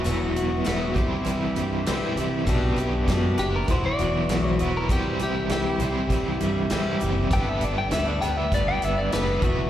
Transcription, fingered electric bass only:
\new Staff \with { instrumentName = "Fingered electric bass" } { \clef bass \time 4/4 \key g \major \tempo 4 = 99 e,,4 e,,8 c,8 c,8 g,8 c,8 c,8 | b,,8 b,,8 fis,8 fis,,8 e,,8 e,,8 b,,8 e,,8 | c,4 c,8 c,8 c,8 g,8 c,8 fis,,8 | g,,8 g,,8 d,8 d,8 g,,8 g,,8 fis,,8 e,,8 | }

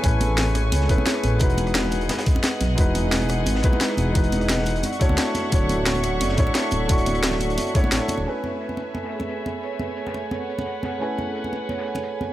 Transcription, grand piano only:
\new Staff \with { instrumentName = "Grand piano" } { \time 4/4 \key a \major \tempo 4 = 175 <a cis' e' b' gis''>2~ <a cis' e' b' gis''>8 <a cis' e' gis' b'>16 r4 r16 | <gis dis' e' fis' b'>2~ <gis dis' e' fis' b'>8 r4. | <gis dis' e' fis' b'>2~ <gis dis' e' fis' b'>8 <gis dis' e' fis' b'>16 r4 r16 | <gis dis' e' fis' b'>2 r8 <a d' e' fis' cis''>16 r4 r16 |
<a d' e' fis' cis''>2~ <a d' e' fis' cis''>8 <a d' e' fis' cis''>16 r4 r16 | <a d' e' fis' cis'''>2~ <a d' e' fis' cis'''>8 <a d' e' fis' cis''>16 r4 r16 | <a cis' e' b' gis''>1~ | <a cis' e' b' gis''>1 |
<a cis' e' b' gis''>1 | }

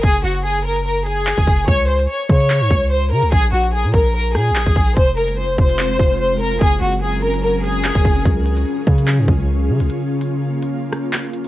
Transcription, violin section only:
\new Staff \with { instrumentName = "Violin section" } { \time 4/4 \key ges \lydian \tempo 4 = 146 aes'8 ges'8 aes'8 bes'8 bes'8 aes'4. | des''8 c''8 des''8 des''4. c''8 bes'8 | aes'8 ges'8 aes'8 bes'8 bes'8 aes'4. | c''8 bes'8 c''8 c''4. c''8 bes'8 |
aes'8 ges'8 aes'8 bes'8 bes'8 aes'4. | r1 | r1 | }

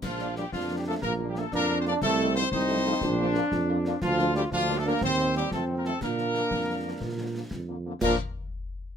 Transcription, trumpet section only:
\new Staff \with { instrumentName = "Trumpet section" } { \time 6/8 \key bes \major \tempo 4. = 120 f'4 g'8 f'8. g'16 a'8 | bes'8. g'16 a'8 bes'8. c''16 d''8 | a'4 c''8 c''4.~ | c''2~ c''8 r8 |
f'4 g'8 f'8. a'16 bes'8 | c''4 g'8 a'8. bes'16 a'8 | bes'2.~ | bes'4. r4. |
bes'8 r2 r8 | }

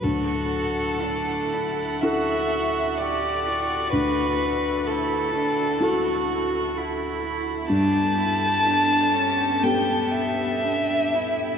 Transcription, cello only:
\new Staff \with { instrumentName = "Cello" } { \time 4/4 \key d \major \tempo 4 = 63 fis'4 d'8 e'8 fis'4 g'8 fis'8~ | fis'4 e'8 d'8 fis'4 e'4 | d'8 e'8 d'8 cis'8 b4 d'8 e'8 | }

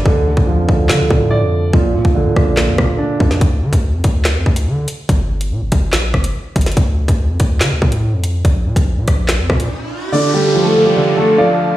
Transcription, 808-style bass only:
\new Staff \with { instrumentName = "808-style bass" } { \clef bass \time 4/4 \key d \minor \tempo 4 = 143 d,8. d,8 f,16 d,8 d16 d,16 a,8. f,8. | bes,,8 bes,16 bes,,8 bes,16 bes,,8. f,16 bes,8 r8 f,8 | d,8 d16 d,8 f,16 d,8. f,16 d,8 d8 r8 | g,,4 bes,16 g,,16 g,,8 bes,,8 g,,8 r8 g,,8 |
d,8. d,8 f,16 d,8 d16 d,16 a,8. f,8. | bes,,8 bes,16 bes,,8 bes,16 bes,,8. f,16 bes,8 r4 | r1 | }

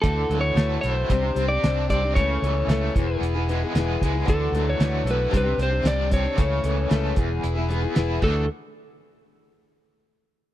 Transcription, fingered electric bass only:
\new Staff \with { instrumentName = "Fingered electric bass" } { \clef bass \time 4/4 \key e \mixolydian \tempo 4 = 114 d,8 d,8 d,8 b,,8 c,8 c,8 c,4 | cis,8 cis,8 cis,8 e,,8 e,,4 e,,8 cis,8 | d,8 d,8 d,8 b,,8 c,8 c,8 c,4 | cis,8 cis,8 cis,8 e,,8 e,,4 e,,8 d,8 |
r1 | }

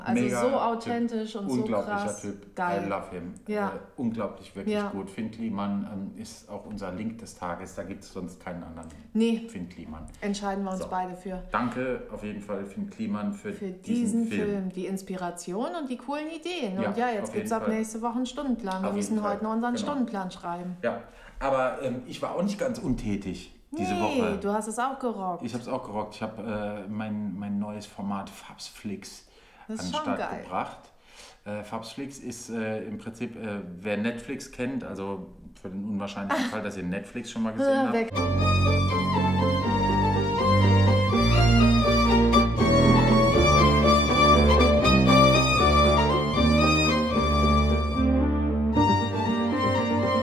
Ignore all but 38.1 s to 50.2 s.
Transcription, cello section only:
\new Staff \with { instrumentName = "Cello section" } { \clef bass \time 6/8 \key g \minor \tempo 4. = 80 fis,4. fis,4. | g,4. g,4. | bes,4. bes,4. | e,4. d,4. |
d,4. c,4. | d,4. ees,4. | d,4. d,4. | bes8. a16 bes8 c'8 bes8 c'8 | }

